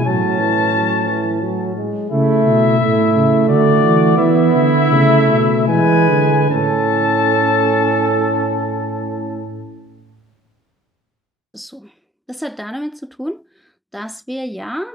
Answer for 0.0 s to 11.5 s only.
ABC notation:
X:1
M:3/4
L:1/8
Q:1/4=78
K:A
V:1 name="Trumpet"
a4- a z | e4 d2 | e4 g2 | a6- |
a6 |]
V:2 name="Trumpet"
C4- C z | E2 E2 F2 | E4 B2 | A6- |
A6 |]
V:3 name="Trombone" clef=bass
F, E, F, E, F, G, | A,2 A,4 | B,2 A,2 G,2 | C6- |
C6 |]
V:4 name="Tuba" clef=bass
A,,4- A,, z | C, B,, A,, C, D, E, | E, D, C, B,, E, D, | A,,6- |
A,,6 |]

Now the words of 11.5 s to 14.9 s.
das so? Das hat damit zu tun, dass wir ja